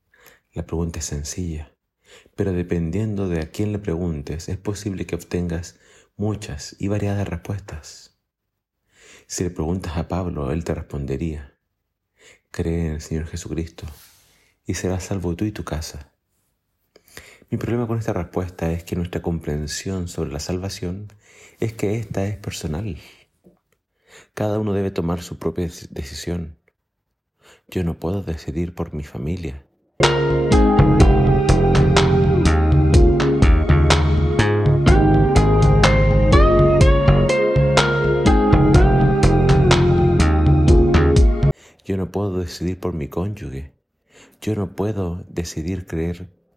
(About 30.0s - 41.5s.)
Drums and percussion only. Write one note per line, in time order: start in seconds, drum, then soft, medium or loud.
30.04 clap loud
30.04 closed hi-hat medium
30.04 high conga soft
30.30 high conga soft
30.52 kick medium
30.52 closed hi-hat medium
30.79 high conga medium
31.00 kick loud
31.00 closed hi-hat medium
31.00 high conga soft
31.27 high conga soft
31.49 closed hi-hat medium
31.76 clap soft
31.76 closed hi-hat soft
31.76 high conga medium
31.97 clap loud
31.97 closed hi-hat medium
31.97 high conga soft
32.24 high conga soft
32.45 closed hi-hat medium
32.72 high conga medium
32.94 kick loud
32.94 closed hi-hat medium
32.94 high conga soft
33.21 clap soft
33.21 high conga soft
33.42 kick loud
33.42 closed hi-hat medium
33.69 high conga medium
33.91 clap loud
33.91 closed hi-hat medium
33.91 high conga soft
34.17 high conga soft
34.39 closed hi-hat medium
34.66 high conga medium
34.87 kick loud
34.87 closed hi-hat medium
34.87 high conga soft
35.14 high conga soft
35.36 closed hi-hat medium
35.62 closed hi-hat soft
35.62 high conga medium
35.84 clap loud
35.84 closed hi-hat medium
35.84 high conga soft
36.11 high conga soft
36.32 kick loud
36.32 closed hi-hat medium
36.59 high conga medium
36.81 kick loud
36.81 closed hi-hat medium
36.81 high conga soft
37.08 high conga soft
37.29 closed hi-hat medium
37.56 high conga medium
37.78 clap loud
37.78 closed hi-hat medium
37.78 high conga soft
38.04 high conga soft
38.26 kick medium
38.26 closed hi-hat medium
38.53 high conga medium
38.74 kick loud
38.74 closed hi-hat medium
38.74 high conga soft
39.01 high conga soft
39.23 closed hi-hat medium
39.50 clap soft
39.50 closed hi-hat soft
39.50 high conga medium
39.72 clap loud
39.72 closed hi-hat medium
39.72 high conga soft
39.98 high conga soft
40.20 closed hi-hat medium
40.46 high conga medium
40.68 kick loud
40.68 closed hi-hat medium
40.68 high conga soft
40.95 clap soft
40.95 high conga soft
41.16 kick loud
41.16 closed hi-hat medium
41.43 high conga medium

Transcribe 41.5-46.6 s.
Yo no puedo decidir por mi cónyuge. Yo no puedo decidir creer